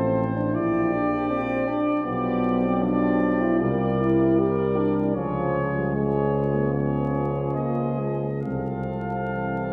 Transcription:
Already playing: A1 F3 C4 A4 C5
0.36 D4
0.54 A#1 F3 E4 G4 D5
0.92 D4
1.31 C4
1.68 D4
2.04 B1 F3 B3 D5
2.09 G4
2.64 C4
2.82 F3 D4 G4 D5
3.23 G4
3.41 E4
3.60 C2 G3 F4 A#4 D5
3.99 E4
4.36 G3 G4 D5
4.41 A#4
4.77 D4
5.13 C#2 F3 G#4 C#5
5.17 F3
5.76 G3
5.95 F3 G#3 G#4 C#5
6.55 A#3
6.73 F3 B3 C#5
6.77 G#4
7.13 C#4
7.54 A#3 D#5
7.99 G#3
8.42 C2 F3 C4 A4 F5
9.35 E3

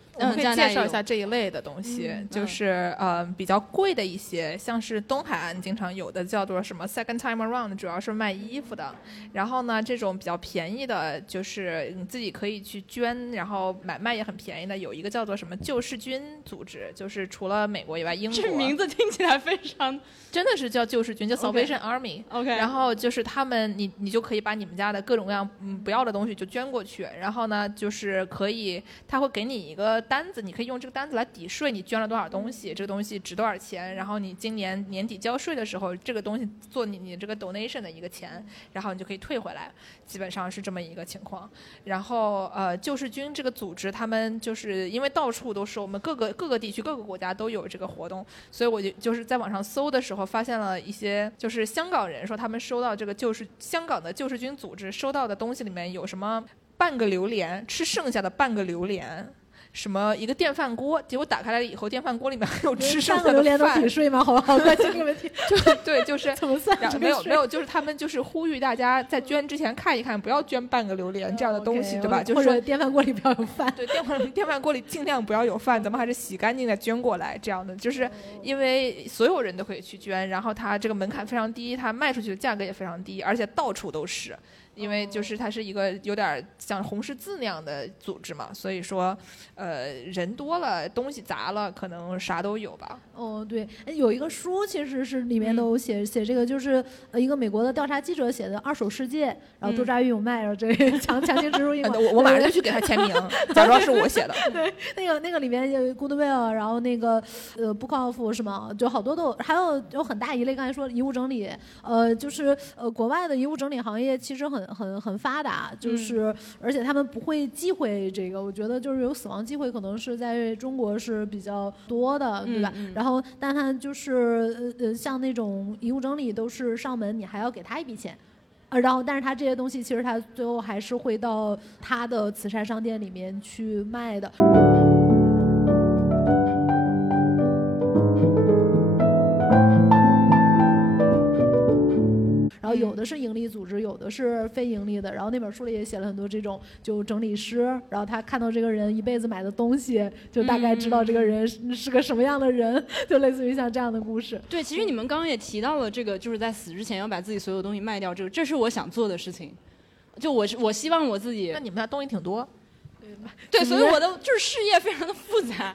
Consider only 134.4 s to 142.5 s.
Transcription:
Already playing: A1 A2 G3 C#4 E4 F#4 G4 C#5 D5 E5 F#5 G5
134.53 D1 D2 F#4 A4 D5 F#5
134.80 D3
135.10 A3
135.39 D3
135.67 F#3 D5
135.97 D3
136.11 E5
136.26 G2 B4 F#5
136.55 D3
136.69 G5
136.85 G3
137.11 D3 G5
137.38 B3 D5
137.81 D4 B4
137.95 G#2
138.22 E3 B4
138.37 A4
138.46 G#3 G#4
138.73 E3
138.98 B3 E5
139.40 F#5
139.50 A2 C5 G5
139.76 E3
139.91 A5
140.02 C4
140.28 E3 A5
140.56 E4 G5
140.99 B4 D5
141.12 D2
141.38 B2 D5
141.53 B4
141.67 D2 F#4 A4
141.96 A2
142.26 D3

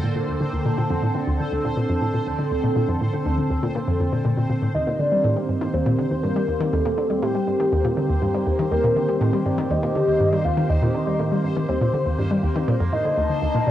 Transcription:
Already playing: D3 A#3 C4 A4 C5
0.03 A2
0.16 A#2
0.28 D2
0.41 D3
0.53 D2
0.65 A#2
0.78 A#2 C4
0.90 F2
1.03 A2
1.15 D3
1.27 D2
1.40 D3
1.52 D2
1.65 A#2
1.77 A#2
1.89 F2
2.02 A2
2.14 A#2
2.26 D2
2.39 D3
2.51 D2
2.64 A#2
2.76 A#2
2.88 F2
3.01 A2
3.13 D3
3.26 D2
3.38 D3
3.50 D2
3.63 A#2
3.75 A#2
3.88 F2
4.00 F2
4.13 A#2
4.25 A#2
4.38 A#2
4.50 A#2
4.62 A2
4.75 D#2 D#3 A#3 G4 C5 D#5
4.87 A#2
4.99 D3 D5
5.12 G3
5.24 A2
5.37 G3
5.49 G2
5.61 D#3
5.74 D#2 C5
5.86 A#2
5.99 D3
6.11 D#2
6.23 G2 A#4
6.36 G3
6.48 D#2
6.60 D#3
6.73 D#2 A4
6.85 A#2
6.98 D3
7.10 G3
7.22 A2 G4
7.35 G3
7.47 G2
7.60 D#3
7.72 D#2
7.85 A#2
7.97 D3
8.09 D#2
8.22 G2
8.34 G3
8.47 D#2
8.59 D#3
8.71 D#2 A#4
8.84 A#2
8.96 D3
9.09 G3
9.21 A2
9.33 G3
9.46 G2 D5
9.58 D#3
9.70 D#2 D#5
9.83 A#2
9.95 D3
10.08 D#2
10.20 G2
10.33 G3
10.45 D#2 F5
10.57 D#3
10.70 D#2 D#5
10.82 A#2
10.94 D3
11.07 G3
11.19 A2
11.32 G3
11.44 G2
11.57 D#3
11.69 D#2 C5
11.81 A#2
11.94 D3
12.06 D#2
12.18 G2
12.31 G3
12.43 D#2
12.56 D#3
12.68 A#2 D3 A#3 A5
12.80 F2
12.93 A2 D#5
13.05 D3
13.17 D2
13.30 D3
13.42 D2
13.55 A#2
13.67 A#2 D5

